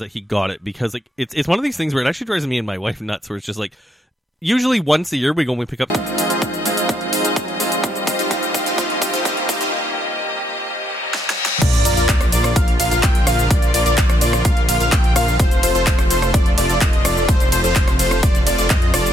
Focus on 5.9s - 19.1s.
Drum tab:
CC |------------------------------------------------|------------------------------------------------|------------------------------------------------|x-----------------------------------------------|
RD |------------------------------------------------|------------------------------------------------|------------------------------------------------|------x-----------x-----------x-----------x-----|
HH |x--x--o--x--x--x--o--x--x--x--o--x--x--x--o--x--|x--x--o--x--x--x--o--x--x--x--o--x--x--x--o--x--|------------------------------------------------|x--x--o--x--x--x--o--x--x--x--o--x--x--x--o-----|
SH |x--x--x--x--x--x--x--x--x-----x--x--x-----x--x--|x--x--x--x--x--x--x--x--x-----x--x--x-----x--x--|------------------------------------------------|x--x--x--x--x--x--x--x--x-----x--x--x-----x--x--|
CP |------------------------------------------------|------------------------------------------------|------------------------------------------------|------------x-----------------------x-----------|
SD |------------------------------------------------|------------------------------------------------|------------------------------------o---o---o---|---------------r-----r--------------------r-----|
BD |o-----------o-----------o-----------o-----------|o-----o-----o-----o-----o-----o-----o-----o-----|------------------------------------------------|o-----------o-----------o-----------o-----------|

CC |------------------------------------------------|------------------------------------------------|------------------------------------------------|
RD |------x-----------x-----------x-----------x-----|------x-----------x-----------x-----------x-----|------x-----------x-----------x-----------x-----|
HH |x--x--o--x--x--x--o--x--x--x--o--x--x--x--o-----|x--x--o--x--x--x--o--x--x--x--o--x--x--x--o-----|x--x--o--x--x--x--o--x--x--x--o--x--x--x--o-----|
SH |x--x--x--x--x--x--x--x--x-----x--x--x-----x--x--|x--x--x--x--x--x--x--x--x-----x--x--x-----x--x--|x--x--x--x--x--x--x--x--x--x--x--x--x-----x--x--|
CP |------------x-----------------------x-----------|------------x-----------------------x-----------|------------x-----------------------x-----------|
SD |---------------r-----r--------------------r-----|---------------r-----r--------------------r-----|---------------r-----r--------------------r-----|
BD |o-----------o-----------o-----------o-----------|o-----------o-----------o-----------o-----------|o-----------o-----------o-----------o-----------|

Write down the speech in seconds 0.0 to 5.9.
that he got it because like it's it's one of these things where it actually drives me and my wife nuts. Where it's just like usually once a year we go and we pick up